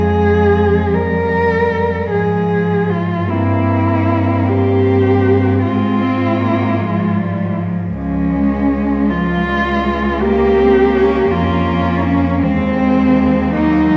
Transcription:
0.00 2.07 F2 soft
0.00 0.95 G#3 soft
0.00 2.10 G#3 soft
0.00 0.95 G#4 medium
0.93 2.11 G3 soft
0.93 2.10 A#4 medium
2.10 3.26 G#2 soft
2.10 3.29 F3 soft
2.10 3.29 G#3 soft
2.10 2.91 G#4 medium
2.90 3.31 F4 medium
3.28 5.65 G2 soft
3.28 5.63 A#3 soft
3.28 6.80 C4 soft
3.28 4.49 E4 medium
4.48 5.63 G4 medium
5.63 7.95 G#2 soft
5.63 6.03 G#3 soft
5.63 7.54 F4 medium
6.02 6.41 C4 soft
6.41 6.82 A#3 soft
6.81 7.94 F3 soft
6.81 7.20 G#3 soft
7.19 7.58 G3 soft
7.57 7.96 F3 soft
7.95 11.27 C#2 soft
7.95 8.35 F3 soft
7.95 10.25 G#3 soft
7.95 9.11 C#4 medium
8.34 8.72 G#3 soft
8.73 9.11 G#3 soft
9.10 9.46 F3 soft
9.10 10.23 F4 medium
9.47 9.85 G3 soft
9.83 10.23 G#3 soft
10.21 12.43 A#3 soft
10.21 10.60 A#3 medium
10.21 11.33 G4 medium
10.59 10.94 C4 soft
10.94 11.30 C#4 soft
11.30 12.43 F2 soft
11.30 12.41 C#4 soft
11.30 12.08 F4 medium
12.06 12.44 C#4 medium
12.42 13.97 D#2 soft
12.42 13.55 G#3 soft
12.42 13.54 C4 medium
13.52 13.97 F#3 medium
13.52 13.88 A#3 soft
13.52 13.97 D#4 medium
13.89 13.97 G#3 medium

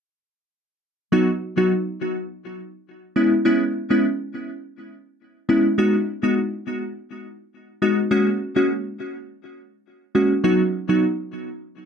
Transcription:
1.12 1.30 F#3 medium
1.12 1.30 B3 medium
1.12 1.30 D#4 medium
1.12 1.30 F#4 loud
1.57 1.73 F#3 medium
1.57 1.73 B3 medium
1.57 1.73 D#4 medium
1.57 1.73 F#4 medium
3.16 3.34 G#3 medium
3.16 3.34 B3 medium
3.16 3.34 C#4 medium
3.16 3.34 E4 medium
3.45 3.63 G#3 medium
3.45 3.63 B3 medium
3.45 3.63 C#4 medium
3.45 3.63 E4 medium
3.90 4.06 G#3 medium
3.90 4.06 B3 medium
3.90 4.06 C#4 medium
3.90 4.06 E4 medium
5.49 5.67 G#3 medium
5.49 5.67 B3 medium
5.49 5.67 C#4 medium
5.49 5.67 E4 medium
5.78 5.96 G#3 medium
5.78 5.96 B3 medium
5.78 5.96 D#4 medium
5.78 5.96 F#4 loud
6.23 6.39 G#3 medium
6.23 6.39 B3 medium
6.23 6.39 D#4 medium
6.23 6.39 F#4 medium
7.82 8.00 G#3 medium
7.82 8.00 B3 medium
7.82 8.00 D#4 medium
7.82 8.00 F#4 medium
8.11 8.29 G#3 medium
8.11 8.29 A#3 medium
8.11 8.29 C#4 medium
8.11 8.29 F#4 medium
8.56 8.72 G#3 medium
8.56 8.72 A#3 medium
8.56 8.72 C#4 medium
8.56 8.72 F#4 medium
10.15 10.33 G#3 medium
10.15 10.33 A#3 medium
10.15 10.33 C#4 medium
10.15 10.33 F#4 medium
10.44 10.62 F#3 medium
10.44 10.62 B3 medium
10.44 10.62 D#4 medium
10.44 10.62 F#4 loud
10.89 11.05 F#3 medium
10.89 11.05 B3 medium
10.89 11.05 D#4 medium
10.89 11.05 F#4 medium

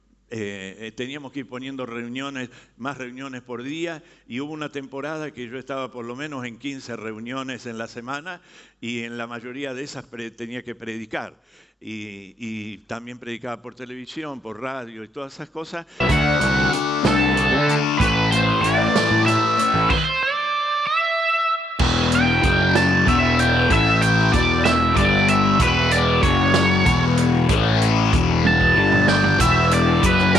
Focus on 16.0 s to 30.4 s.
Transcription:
16.00 16.10 E5 medium
16.08 16.34 D2 medium
16.08 16.72 D3 medium
16.08 16.42 A3 medium
16.08 16.39 D4 medium
16.08 16.69 F#5 medium
16.08 kick medium
16.08 closed hi-hat medium
16.40 16.66 C2 medium
16.40 17.04 A3 medium
16.40 17.02 D4 medium
16.40 closed hi-hat medium
16.73 closed hi-hat medium
17.03 17.53 C2 medium
17.03 17.35 D3 medium
17.03 17.37 A3 medium
17.03 17.38 D4 medium
17.03 snare medium
17.03 closed hi-hat medium
17.07 17.73 A4 medium
17.37 17.98 D3 medium
17.37 17.70 A3 medium
17.37 17.66 D4 medium
17.37 closed hi-hat soft
17.52 17.77 D3 medium
17.67 17.99 A3 soft
17.67 17.97 D4 medium
17.67 closed hi-hat soft
17.98 18.51 A1 medium
17.98 18.62 A2 medium
17.98 18.35 E3 medium
17.98 18.28 B4 medium
17.98 kick loud
17.98 closed hi-hat medium
18.02 18.31 A3 medium
18.31 18.93 A3 medium
18.31 18.64 C5 medium
18.31 closed hi-hat medium
18.36 18.95 E3 soft
18.61 18.87 A1 medium
18.61 19.26 D5 medium
18.61 closed hi-hat medium
18.95 19.25 A2 medium
18.95 19.27 E3 medium
18.95 19.28 A3 medium
18.95 snare medium
18.95 closed hi-hat medium
19.11 19.36 A2 medium
19.26 19.88 A2 medium
19.26 19.60 E3 medium
19.26 19.56 A3 medium
19.26 19.91 E5 medium
19.26 closed hi-hat medium
19.58 19.90 E3 medium
19.58 19.88 A3 medium
19.58 closed hi-hat medium
19.74 19.86 A1 medium
19.89 19.97 C5 medium
19.89 kick medium
19.89 crash medium
19.98 20.04 B4 medium
20.04 20.22 C5 medium
20.23 20.86 D5 medium
20.87 21.53 E5 medium
21.79 22.39 E1 medium
21.79 22.42 E2 medium
21.79 22.43 B2 medium
21.79 22.43 E3 medium
21.79 kick medium
21.79 crash loud
22.12 22.75 G5 medium
22.12 closed hi-hat medium
22.43 23.03 F#1 medium
22.43 23.06 F#2 medium
22.43 23.06 C#3 medium
22.43 23.07 F#3 medium
22.43 kick medium
22.43 closed hi-hat medium
22.75 23.06 A5 medium
22.75 snare loud
22.75 closed hi-hat medium
23.07 23.66 E1 medium
23.07 23.69 E2 medium
23.07 23.69 B2 medium
23.07 23.69 E3 medium
23.07 23.38 E5 medium
23.07 kick medium
23.07 closed hi-hat medium
23.39 23.70 G5 medium
23.39 closed hi-hat medium
23.69 24.30 A1 medium
23.69 24.32 A2 medium
23.69 24.33 E3 medium
23.69 24.33 A3 medium
23.69 24.02 E5 medium
23.69 kick medium
23.69 closed hi-hat medium
24.01 24.33 G5 medium
24.01 closed hi-hat medium
24.32 24.93 E1 medium
24.32 24.95 E2 medium
24.32 24.96 B2 medium
24.32 24.96 E3 medium
24.32 24.64 D5 medium
24.32 kick medium
24.32 closed hi-hat medium
24.65 24.96 E5 medium
24.65 snare medium
24.65 closed hi-hat medium
24.95 25.56 G1 medium
24.95 25.59 G2 medium
24.95 25.59 D3 medium
24.95 25.59 G3 loud
24.95 25.28 D5 medium
24.95 kick loud
24.95 closed hi-hat medium
25.28 25.60 E5 medium
25.28 closed hi-hat medium
25.59 26.20 E1 medium
25.59 26.22 E2 medium
25.59 26.22 B2 medium
25.59 26.23 E3 medium
25.59 25.92 B4 medium
25.59 kick medium
25.59 closed hi-hat medium
25.91 26.22 D5 medium
25.91 closed hi-hat medium
26.23 26.83 F#1 medium
26.23 26.84 F#2 medium
26.23 26.85 C#3 medium
26.23 26.85 F#3 loud
26.23 27.03 C#5 medium
26.23 kick medium
26.23 closed hi-hat medium
26.54 snare loud
26.54 closed hi-hat medium
26.84 27.46 E1 medium
26.84 27.48 E2 medium
26.84 27.48 B2 medium
26.84 27.48 E3 medium
26.84 kick medium
26.84 closed hi-hat medium
27.17 closed hi-hat medium
27.48 28.09 A1 medium
27.48 28.12 A2 medium
27.48 28.13 E3 medium
27.48 28.13 A3 loud
27.48 kick medium
27.48 closed hi-hat medium
27.81 closed hi-hat medium
28.13 28.73 E1 medium
28.13 28.76 E2 medium
28.13 28.76 B2 medium
28.13 28.77 E3 medium
28.13 kick loud
28.13 closed hi-hat medium
28.45 29.08 A5 medium
28.45 high tom medium
28.61 kick medium
28.76 29.36 G1 medium
28.76 29.39 G2 medium
28.76 29.39 D3 medium
28.76 29.40 G3 medium
28.92 mid tom medium
29.08 29.40 G5 medium
29.08 snare medium
29.24 floor tom medium
29.39 29.99 E1 medium
29.39 30.02 E2 medium
29.39 30.03 B2 medium
29.39 30.03 E3 medium
29.39 29.72 E5 medium
29.39 kick medium
29.39 closed hi-hat medium
29.39 shaker medium
29.71 30.04 D5 medium
29.71 closed hi-hat medium
30.03 30.38 F#1 medium
30.03 30.38 F#2 medium
30.03 30.38 C#3 medium
30.03 30.38 F#3 medium
30.03 30.35 B4 medium
30.03 kick loud
30.03 closed hi-hat medium
30.03 shaker medium
30.20 shaker soft
30.35 snare medium
30.35 closed hi-hat medium

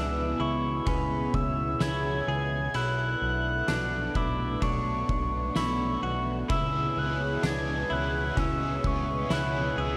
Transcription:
0.00 0.35 C#2 loud
0.00 2.71 B2 medium
0.00 2.71 B3 medium
0.00 0.40 D4 medium
0.00 2.71 E4 medium
0.00 2.71 G#4 medium
0.00 0.85 B4 medium
0.00 0.42 E6 loud
0.40 0.81 C#2 loud
0.40 0.87 E4 medium
0.40 0.87 C#6 loud
0.86 1.28 C#2 loud
0.86 1.81 C#4 medium
0.86 2.73 C#5 medium
0.86 1.36 B5 loud
0.86 kick loud
0.86 ride medium
1.34 1.75 C#2 loud
1.34 1.83 E6 loud
1.34 kick medium
1.80 2.22 C#2 loud
1.80 2.28 E4 medium
1.80 2.77 G#6 loud
1.80 snare loud
1.80 ride medium
1.80 tambourine medium
2.28 2.69 C#2 loud
2.28 2.74 G#4 medium
2.74 3.16 B1 loud
2.74 6.46 A3 medium
2.74 6.46 B3 medium
2.74 6.46 D4 medium
2.74 3.69 E4 loud
2.74 4.18 F#6 loud
2.74 ride medium
3.22 3.63 B1 loud
3.68 4.10 B1 loud
3.68 4.15 D4 medium
3.68 snare loud
3.68 ride medium
3.68 tambourine medium
4.15 4.57 B1 loud
4.15 4.63 E4 medium
4.15 4.62 D6 loud
4.15 kick medium
4.62 5.04 B1 loud
4.62 5.56 D4 medium
4.62 5.52 C#6 loud
4.62 kick loud
4.62 ride medium
5.09 5.50 B1 loud
5.09 kick medium
5.56 5.97 B1 loud
5.56 6.03 E4 medium
5.56 6.23 C#6 loud
5.56 snare loud
5.56 ride medium
5.56 tambourine medium
6.03 6.44 B1 loud
6.03 6.49 F#4 medium
6.49 6.91 C#2 medium
6.49 9.96 B2 medium
6.49 6.96 C#3 medium
6.49 6.97 G#3 medium
6.49 6.97 B3 medium
6.49 7.43 E4 loud
6.49 9.96 E4 medium
6.49 6.97 E4 medium
6.49 9.96 G#4 medium
6.49 6.94 G#4 loud
6.49 9.96 B4 medium
6.49 9.96 C#5 medium
6.49 7.00 E6 loud
6.49 kick loud
6.49 ride medium
6.95 7.38 C#2 medium
6.95 7.44 E4 medium
6.95 7.43 G#4 medium
6.95 7.44 F#6 loud
7.01 7.43 B3 soft
7.43 7.85 C#2 loud
7.43 7.90 G#3 medium
7.43 7.91 B3 medium
7.43 7.90 D4 medium
7.43 7.91 E4 medium
7.43 7.94 G#6 loud
7.43 snare loud
7.43 ride medium
7.43 tambourine medium
7.48 7.87 G#4 medium
7.88 8.32 C#2 loud
7.88 8.37 E4 medium
7.88 8.38 E4 medium
7.88 8.36 G#4 medium
7.88 8.41 F#6 loud
7.94 8.37 B3 soft
8.36 8.79 C#2 loud
8.36 8.84 C#3 medium
8.36 8.84 G#3 medium
8.36 8.85 B3 medium
8.36 9.31 C#4 medium
8.36 8.85 E4 medium
8.36 8.82 G#4 medium
8.36 8.88 E6 loud
8.36 kick loud
8.36 ride medium
8.83 9.26 C#2 loud
8.83 9.32 E4 medium
8.83 9.30 G#4 medium
8.83 9.34 C#6 loud
8.83 kick medium
8.89 9.30 B3 medium
9.30 9.72 C#2 loud
9.30 9.77 G#3 medium
9.30 9.78 B3 medium
9.30 9.78 E4 medium
9.30 9.81 F#6 loud
9.30 snare loud
9.30 ride medium
9.30 tambourine medium
9.34 9.78 E4 medium
9.34 9.75 G#4 medium
9.76 9.96 C#2 medium
9.76 9.96 E4 medium
9.76 9.96 G#4 medium
9.76 9.96 E6 loud
9.82 9.96 B3 medium

